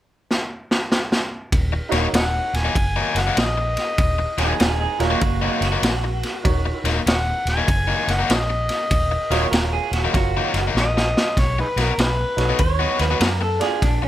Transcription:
0.31 snare
0.71 snare
0.92 snare
1.12 snare
1.52 D#1, kick, ride
1.73 muted overdriven electric guitar stroke
1.89 D#1 D#3 F#3 A#3 D#4 F#4 A#4 C#5, ride
1.93 snare
2.13 D#1 C#5 D#5 F#5, muted overdriven electric guitar stroke, snare, ride
2.53 D#1 G#5, snare, ride
2.65 D#3 F#3 A#3 D#4
2.75 F#1, muted overdriven electric guitar stroke, kick, ride
2.96 D#3 F#3 A#3 D#4
3.15 F#1 F#5, snare, ride
3.27 D#3 F#3 A#3 D#4
3.37 A#1 D#5, snare, ride
3.58 muted overdriven electric guitar stroke
3.77 snare, ride
3.98 D#1, kick, ride
4.19 muted overdriven electric guitar stroke
4.38 D#1 D#3 F#3 A#3 D#4 G#4, snare, ride
4.60 D#1 D#4 G#4, muted overdriven electric guitar stroke, snare, ride
4.80 D#4 G#4
4.99 D#1 A#3 F4 F#4 A#4 C#5, snare, ride
5.10 D#3 F#3 A#3 D#4
5.21 F#1 A#3 F#4, muted overdriven electric guitar stroke, kick, ride
5.42 D#3 F#3 A#3 D#4 F#4
5.61 F#1 F#4, snare, ride
5.72 D#3 F#3 A#3 D#4
5.83 A#1, snare, ride
6.04 muted overdriven electric guitar stroke
6.23 snare, ride
6.44 D#1 D#4 F#4 A#4 C#5, kick, ride
6.66 muted overdriven electric guitar stroke
6.84 D#1 D#3 F#3 A#3 D#4, snare, ride
7.06 D#1 C#5 D#5 F#5, muted overdriven electric guitar stroke, snare, ride
7.45 D#1, snare, ride
7.49 G#5
7.57 D#3 F#3 A#3 D#4
7.68 F#1, muted overdriven electric guitar stroke, kick, ride
7.88 D#3 F#3 A#3 D#4
8.08 F#1 F#5, snare, ride
8.19 D#3 F#3 A#3 D#4
8.30 A#1 D#5, snare, ride
8.50 muted overdriven electric guitar stroke
8.69 snare, ride
8.91 D#1, kick, ride
9.11 muted overdriven electric guitar stroke
9.30 D#1 D#3 F#3 A#3 D#4 F4 F#4 A#4 C#5, snare, ride
9.51 D#1 A#4, muted overdriven electric guitar stroke, snare, ride
9.73 G#4
9.91 D#1 F#4, snare, ride
10.05 D#3 F#3 A#3 D#4
10.13 F#1 F4 F#4 A#4 C#5, muted overdriven electric guitar stroke, kick, snare, ride
10.37 D#3 F#3 A#3 D#4
10.54 F#1, snare, ride
10.67 D#3 F#3 A#3 D#4
10.75 A#1 D#5, snare
10.97 muted overdriven electric guitar stroke, snare
11.17 snare
11.37 B1 C#5, kick, snare, ride
11.59 D#4 G#4 B4, muted overdriven electric guitar stroke
11.76 B1 F#3 B3 D#4 F#4, snare, ride
11.81 A#4
11.98 B1 D#4 G#4 B4, muted overdriven electric guitar stroke, snare, ride
12.37 B1 D#4 F#4 A4 C#5, snare, ride
12.49 F#3 B3 D#4 F#4
12.59 D#2 C#5, muted overdriven electric guitar stroke, kick, ride
12.79 F#3 B3 D#4 F#4
12.99 D#2 B4, snare, ride
13.11 F#3 B3 D#4 F#4
13.20 F#2 A#4, snare, ride
13.41 A4, muted overdriven electric guitar stroke
13.59 D4 F4 G#4 D5, snare, ride
13.82 A#1 D4, kick, snare, ride
14.02 muted overdriven electric guitar stroke

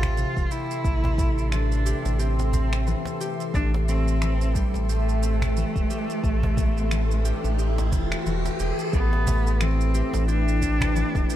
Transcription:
Already playing: A1 E3 A3 C4 F4 G4 A4 E5 C6
0.03 finger snap, cajon bass, shaker
0.17 C3, shaker
0.37 E1, kick, shaker
0.51 E4 G4, shaker
0.71 shaker
0.84 A1 A3, kick, shaker
1.04 cajon bass, cajon slap
1.18 A3, kick, cajon bass, shaker
1.38 shaker
1.52 E3 D4, finger snap, shaker
1.72 shaker
1.86 G4, shaker
2.05 A1, cajon slap, shaker
2.19 C4 G4, shaker
2.39 cajon slap, shaker
2.53 C4, cajon bass, shaker
2.73 finger snap, shaker
2.87 E3, shaker
3.05 cajon slap, shaker
3.21 G4, shaker
3.40 shaker
3.54 A1 A3 D4, kick, riser, shaker
3.74 cajon slap
3.88 A3 C4, shaker
4.08 shaker
4.22 E3, finger snap, shaker
4.41 shaker
4.55 G3 G4, kick, shaker
4.74 A1, cajon slap, shaker
4.89 A3 G4, shaker
5.09 shaker
5.23 C4, shaker
5.42 finger snap, cajon bass, shaker
5.56 E3, shaker
5.76 E1, kick, shaker
5.90 G4, shaker
6.10 shaker
6.24 A1 A3, kick, shaker
6.43 cajon bass, cajon slap
6.57 A3, kick, cajon bass, cajon slap, shaker
6.77 shaker
6.91 E3, finger snap, shaker
7.11 shaker
7.25 G4, shaker
7.44 A1, cajon slap, shaker
7.59 G4, shaker
7.78 cajon slap, shaker
7.92 E1 C4, kick, cajon bass, shaker
8.12 finger snap, shaker
8.26 E1 E3, shaker
8.46 cajon slap, shaker
8.60 E1 G4, shaker
8.79 shaker
8.93 A1 A3 B3 E4 B4, kick, shaker
9.13 cajon slap
9.27 A3, cajon bass, shaker
9.47 shaker
9.61 E3 C4, finger snap, shaker
9.81 shaker
9.94 G4, shaker
10.14 A1, cajon slap, shaker
10.28 D4 G4, shaker
10.48 shaker
10.62 C4, kick, shaker
10.81 finger snap, cajon bass, shaker
10.95 E3, shaker
11.15 E1, kick, cajon slap, shaker
11.30 G4, shaker

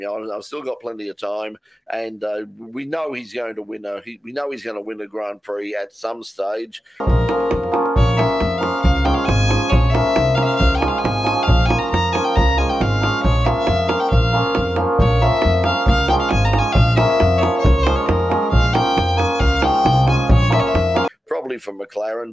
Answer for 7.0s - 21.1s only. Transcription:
Already playing: F3 G#3
7.05 A#4, davul low
7.09 A#1
7.29 F3 A#3 C#4 F4, davul high
7.40 davul high
7.51 F2, davul high
7.63 davul high
7.72 F3 A#3 C#4 F4, davul high
7.86 davul high
7.96 A#1 C#5, davul low
8.09 davul high
8.17 F3 A#3 C#4 F4 E5, davul high
8.30 davul high
8.40 F2, davul high
8.58 F3 A#3 C#4 F4 F5
8.63 davul high
8.82 C#2 F5, davul low
8.97 davul high
9.04 F3 G#3 C#4 F4 G5, davul high
9.14 F5, davul high
9.25 G#1 G#5, davul high
9.49 F3 G#3 C#4 F4, davul high
9.69 A#1 C#5, davul low
9.84 davul high
9.91 F3 A#3 E5
9.95 C#4 F4, davul high
10.06 davul high
10.16 C2, davul high
10.35 F3 A#3 C#4 F4 F5, davul high
10.43 E5 F5
10.55 F5
10.60 C#2, davul low
10.72 G5, davul high
10.79 F3 G#3 C#4 F4 G#5, davul high
10.88 F5
10.95 G#5, davul high
11.04 G#1, davul high
11.17 davul high
11.24 F3 G#3 C#4 F4, davul high
11.39 davul high
11.43 F5
11.48 A#1, davul low
11.61 davul high
11.66 F3 A#3 G#5
11.70 C#4 F4, davul high
11.79 A#5
11.84 davul high
11.90 F2 A#5
11.94 davul high
12.13 F3 A#3 C#4 F4 G#5, davul high
12.24 G5
12.36 C#2 A#5, davul low
12.49 davul high
12.57 F3 G#3 C#4 F4 G#5
12.69 G5, davul high
12.80 G#1 F5, davul high
13.01 F3 G#3 C#4 F4, davul high
13.23 A#1 C#5, davul low
13.44 F3 A#3 C#4 F4 E5, davul high
13.58 davul high
13.67 F2, davul high
13.87 F3 A#3 C#4 F4 F5, davul high
14.00 G5
14.10 A#1 F5, davul low
14.33 F3 A#3 C#4 F4
14.46 davul high
14.55 F2, davul high
14.67 davul high
14.76 F3 A#3 C#4 F4, davul high
14.99 A#1 C#5, davul low
15.10 davul high
15.21 F3 A#3 C#4 F4 E5
15.32 davul high
15.42 F2, davul high
15.64 F3 A#3 C#4 F4 F5, davul high
15.86 C#2 F5, davul low
15.98 davul high
16.08 F3 G#3 C#4 F4 G5, davul high
16.21 F5, davul high
16.29 G#1 G#5, davul high
16.45 A#5
16.53 F3 G#3 C#4 F4, davul high
16.59 G#5
16.72 A#1 F5, davul low
16.96 F3 A#3 C#4 F4 E5, davul high
17.10 davul high
17.20 F2, davul high
17.38 F3 A#3 C#5
17.42 C#4 F4, davul high
17.59 C#5
17.64 C#2, davul low
17.77 davul high
17.83 F3 G#3 C5, davul high
17.87 C#4 F4
17.96 C#5
18.06 F2 A#4, davul high
18.20 davul high
18.29 F3 G#3 C#4 F4, davul high
18.43 davul high
18.51 A#1 F5, davul low
18.65 davul high
18.73 F3 A#3 C#4 F4 G5, davul high
18.87 davul high
18.97 F2, davul high
19.16 F3 A#3 C#4 F4 G#5, davul high
19.39 C#2 F5, davul low
19.53 davul high
19.62 F3 G#3 C#4 F4 G5, davul high
19.75 davul high
19.85 C2, davul high
20.05 F3 G#3 C#4 F4 G#5, davul high
20.29 A#1 C#5, davul low
20.41 davul high
20.50 F3 A#3 C#4 F4 E5, davul high
20.60 C#5
20.65 E5, davul high
20.74 F2, davul high
20.94 F3 A#3 C#4 F4 F5, davul high

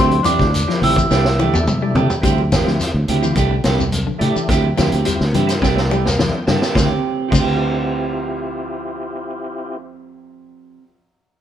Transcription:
Already playing: D2 D3 F3 C4 E4 G4 C6
0.11 closed hi-hat, high conga
0.23 E3 F3 C4 D4 E4 G4 D6, closed hi-hat, high conga, shekere
0.39 D2 C4 E4 F4 G4, kick, snare, shekere
0.54 closed hi-hat, high conga, shekere
0.68 F3 C4 E4 F4 G4, snare
0.82 A1 F3 C4 E4 G4 E6, open hi-hat, low conga, shekere
0.96 E3, kick, closed hi-hat, shekere
1.10 C2 E3 A3 D4 G4, snare, high conga, shekere
1.25 snare
1.39 E3 A3 D4 G4, high conga, shekere
1.53 E2 A3 D4 E4 G4, high tom, shekere
1.67 mid tom, high conga, shekere
1.81 G3 A3 D4 E4 G4
1.95 C3 A3 D4 G4, floor tom, low conga, shekere
2.10 floor tom, shekere
2.22 D2 G3 C4 E4 F4 G4, muted clean electric guitar stroke, kick, closed hi-hat, shekere
2.38 high conga
2.52 A1 F3 C4 E4 G4, snare, closed hi-hat, high conga, shekere
2.64 D2 F3 C4 E4 F4 G4, snare
2.68 shekere
2.80 snare, closed hi-hat, shekere
2.94 D2
3.08 D2 F3 C4 E4 G4, closed hi-hat, low conga, shekere
3.22 E3 C4 E4 F4 G4, shekere
3.35 C2 E3 A3 D4 G4, kick, closed hi-hat, high conga, shekere
3.51 D3
3.64 C2 E3 A3 D4 G4, snare, closed hi-hat, high conga, shekere
3.79 C3, shekere
3.92 closed hi-hat, high conga, shekere
4.07 D3
4.18 A2 E3 A3 D4 E4 G4, closed hi-hat, low conga, shekere
4.36 E3, muted fingered electric bass stroke, shekere
4.49 D2 F3 C4 E4 G4, kick, snare, closed hi-hat, shekere
4.63 high conga
4.77 D2 F3 C4 E4 G4, snare, closed hi-hat, high conga, shekere
4.92 D2 C4 G4, closed hi-hat, shekere
5.05 G3 C4 E4 F4 G4, closed hi-hat, high conga, shekere
5.20 D2, snare
5.33 G2 E3 F3 C4 E4 G4, closed hi-hat, low conga, shekere
5.47 C4 E4 F4 A4, snare, closed hi-hat, shekere
5.62 C2 C3 E3 A3 D4 G4, kick, snare, shekere
5.75 A3 D4 E4 G4, snare
5.90 E3 G3 A3 G4 D5, high conga, shekere
6.05 F5, snare, shekere
6.18 E3 A3 D4 E4 G4 G5, snare, high conga, shekere
6.47 G2 D3 E3 A3 D4 G4 A5, snare, low conga, shekere
6.61 A3 D4 E4 G4 A4, snare, shekere
6.71 F3 C4 E4 F4 G4
6.75 D2 D3 C4, kick, snare, low conga, shekere
6.83 G4
7.28 D2 F3 C4 E4 F4 G4, kick
7.33 D3 C4, crash, low conga, shekere
7.40 G4

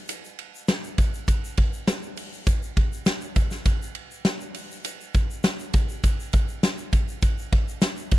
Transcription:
0.09 hi-hat pedal, ride, shaker
0.24 shaker
0.39 ride
0.55 shaker
0.68 snare, ride, shaker
0.84 shaker
0.98 kick, ride, shaker
1.14 shaker
1.28 kick, ride, shaker
1.45 shaker
1.57 kick, ride
1.73 shaker
1.87 snare, ride, shaker
2.03 shaker
2.17 open hi-hat, ride, shaker
2.33 shaker
2.47 kick, hi-hat pedal, ride, shaker
2.63 shaker
2.77 kick, ride
2.93 shaker
3.06 snare, ride, shaker
3.21 shaker
3.36 kick, ride, shaker
3.51 snare, shaker
3.65 kick, ride, shaker
3.82 shaker
3.95 ride
4.11 shaker
4.25 snare, ride, shaker
4.41 shaker
4.54 open hi-hat, ride, shaker
4.71 shaker
4.85 hi-hat pedal, ride, shaker
5.01 shaker
5.14 kick, ride, shaker
5.31 shaker
5.44 snare, ride, shaker
5.59 shaker
5.73 kick, ride, shaker
5.89 shaker
6.04 kick, ride, shaker
6.20 shaker
6.33 kick, ride, shaker
6.48 shaker
6.63 snare, ride, shaker
6.78 shaker
6.93 kick, ride, shaker
7.08 shaker
7.22 kick, ride, shaker
7.38 shaker
7.52 kick, ride
7.68 shaker
7.82 snare, ride, shaker
7.97 shaker
8.11 kick, ride, shaker

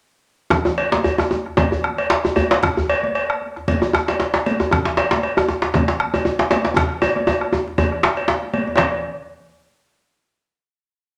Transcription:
0.50 bombo rim, bombo low, djembe tone, djembe bass, low conga
0.65 djembe tone
0.78 bombo rim, cowbell, high conga
0.92 djembe slap, high conga
1.04 cowbell, djembe bass
1.18 bombo rim, djembe tone
1.31 djembe tone, high conga
1.45 bombo rim, djembe slap, djembe tone
1.57 bombo low, cowbell, djembe slap, high conga, djembe bass, low conga
1.72 djembe bass
1.84 bombo rim
1.98 cowbell, djembe slap, high conga
2.10 djembe slap
2.25 bombo rim, djembe tone
2.36 cowbell, high conga, djembe bass
2.51 djembe slap, high conga, djembe tone
2.63 bombo rim, bombo low, djembe tone, low conga, djembe bass
2.77 djembe bass
2.89 bombo rim, cowbell, high conga
3.03 djembe slap, high conga
3.15 cowbell
3.30 bombo rim
3.41 djembe slap, high conga
3.56 bombo rim, djembe slap, djembe tone
3.68 bombo low, cowbell, high conga, low conga, djembe bass
3.82 djembe tone
3.93 bombo rim, djembe tone
4.08 cowbell, djembe slap, high conga
4.20 djembe slap
4.34 bombo rim, djembe slap
4.46 cowbell, high conga
4.59 djembe slap, djembe tone
4.71 bombo rim, bombo low, djembe tone, djembe bass, low conga
4.85 djembe slap
4.97 bombo rim, cowbell, djembe slap, high conga
5.11 djembe slap, high conga
5.23 cowbell
5.37 bombo rim, djembe tone
5.48 djembe tone, high conga
5.62 bombo rim, djembe slap
5.64 djembe slap, djembe tone
5.74 bombo low, cowbell, djembe slap, high conga, low conga, djembe bass
5.88 djembe slap
6.00 bombo rim
6.14 cowbell, djembe slap, djembe tone, high conga
6.25 djembe tone
6.39 bombo rim, djembe slap
6.51 cowbell, djembe slap, high conga
6.65 djembe slap, high conga, djembe tone
6.76 bombo rim, bombo low, djembe slap, djembe tone, low conga, djembe bass
6.91 bombo rim
7.02 cowbell, djembe tone, high conga
7.16 bombo rim, djembe slap, high conga
7.27 cowbell, djembe tone
7.41 bombo rim
7.53 djembe tone
7.68 djembe slap, djembe tone
7.78 bombo low, cowbell, djembe slap, high conga, djembe tone, low conga, djembe bass
7.92 bombo rim
8.03 bombo rim, djembe slap
8.17 cowbell, djembe slap, high conga
8.28 djembe slap
8.43 bombo rim, high conga
8.53 bombo rim, cowbell, djembe slap, high conga
8.67 djembe slap, djembe tone
8.77 bombo low, cowbell, djembe slap, djembe bass, low conga

